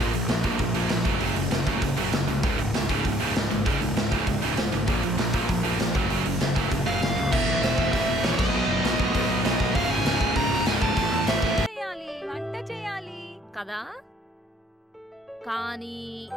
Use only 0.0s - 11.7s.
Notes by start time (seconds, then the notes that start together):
Already playing: A#2 F3
0.00 A#1 A#3
0.13 A#1 A#2 F3, open hi-hat
0.28 A#1 A#2 F3, snare, open hi-hat
0.43 A#1 A#2 F3 A#3, kick, open hi-hat
0.59 A#1 A#2 F3, kick, open hi-hat
0.74 A#1 A#2 F3 A#3, open hi-hat
0.89 A#1 A#2 F3, snare, open hi-hat
1.05 F#1 F#2 C#3 F#3, kick, open hi-hat
1.20 F#1 F#2 C#3 F#3, open hi-hat
1.35 F#1 F#2 C#3, open hi-hat
1.51 F#1 F#2 C#3, snare, open hi-hat
1.66 F#1 F#2 C#3 F#3, kick, open hi-hat
1.81 F#1 F#2 C#3, kick, open hi-hat
1.96 F#1 F#2 C#3 F#3, open hi-hat
2.12 F#1 F#2 C#3, snare, open hi-hat
2.27 C#2 F#2 C#3, open hi-hat
2.43 C#1 C#2 G#2 C#3, kick, open hi-hat
2.58 C#1 C#2 G#2, open hi-hat
2.73 C#1 C#2 G#2, snare, open hi-hat
2.88 C#1 C#2 G#2 C#3, kick, open hi-hat
3.04 C#1 C#2 G#2, kick, open hi-hat
3.19 C#1 C#2 G#2 C#3, open hi-hat
3.35 C#1 C#2 G#2, snare, open hi-hat
3.50 G#1 C#2 G#2, open hi-hat
3.65 C#1 C#2 G#2 C#3, kick, open hi-hat
3.81 C#1 C#2 G#2, open hi-hat
3.95 C#1 C#2 G#2, snare, open hi-hat
4.11 C#1 C#2 G#2 C#3, kick, open hi-hat
4.27 C#1 C#2 G#2, kick, open hi-hat
4.41 C#1 C#2 G#2 C#3, open hi-hat
4.57 C#1 C#2 G#2, snare, open hi-hat
4.72 G#1 C#2 G#2, open hi-hat
4.86 A#1 A#2 F3 A#3, kick, open hi-hat
5.02 A#1 A#2 F3, open hi-hat
5.17 A#1 A#2 F3, snare, open hi-hat
5.33 A#1 A#2 F3 A#3, kick, open hi-hat
5.49 A#1 A#2 F3, kick, open hi-hat
5.63 A#1 A#2 F3 A#3, open hi-hat
5.79 A#1 A#2 F3, snare, open hi-hat
5.93 F#1 F#2 C#3 F#3, kick, open hi-hat
6.09 F#1 F#2 C#3 F#3, open hi-hat
6.25 F#1 F#2 C#3, open hi-hat
6.40 F#1 F#2 C#3, snare, open hi-hat
6.55 F#1 F#2 C#3 F#3, kick, open hi-hat
6.70 F#1 F#2 C#3, kick, open hi-hat
6.85 F#1 F#2 C#3 F#3 F5, open hi-hat
7.01 F#1 F#2 C#3, snare, open hi-hat
7.16 C#2 F#2 C#3, open hi-hat
7.32 E1 E2 B2 E3 E5, kick, crash
7.47 B1
7.61 E1 E2 B2 E3 E5, snare, open hi-hat
7.77 E1 E2 B2 E3, kick
7.92 E1 E2 B2 E3 E5, kick, open hi-hat
8.07 E1
8.23 A#1 E2 B2 E3 C#5, snare, open hi-hat
8.38 B1 B2 F#3 B3 D#5, kick, crash
8.53 B1 B2 F#3 B3
8.68 F#1
8.84 B1 B2 F#3 B3, snare, open hi-hat
8.99 B1 B2 F#3 B3, kick
9.14 B1 B2 F#3 B3, kick, open hi-hat
9.29 B1
9.44 B1 B2 F#3 B3 D#5, snare, open hi-hat
9.59 B1 B2 F#3 B3, kick
9.74 C#1 C#2 G#2 C#3 F5, kick, open hi-hat
9.90 G#1 G#5
10.05 C#1 C#2 G#2 C#3, snare, open hi-hat
10.21 C#1 C#2 G#2 C#3, kick
10.36 C#1 C#2 G#2 C#3 A#5, kick, open hi-hat
10.50 C#1
10.66 C#1 C#2 G#2 C#3 G#5, snare, open hi-hat
10.81 C#1 C#2 G#2 C#3 A5, kick
10.97 A1 A2 E3 A3, kick, open hi-hat
11.11 E2
11.27 A1 A2 E3 A3 E5, snare, open hi-hat
11.41 A1 A2 E3 A3, kick
11.57 A1 A2 E3 A3 E5, kick, open hi-hat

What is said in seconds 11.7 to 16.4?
చేయాలి వంట చేయాలి. కదా? కానీ